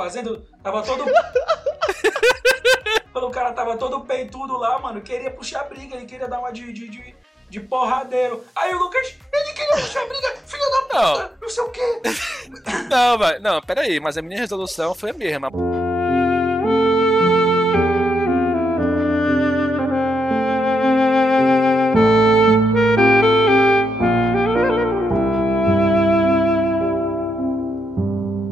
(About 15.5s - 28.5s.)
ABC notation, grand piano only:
X:1
M:3/4
L:1/8
Q:1/4=55
K:F
V:1 name="Grand piano" clef=bass
F,, C, [A,C] F, E,, C | F,, C, C A, C C, | A,,, A,, [CF] C B,,, [DF] | C,, G,, C G, C G,, |]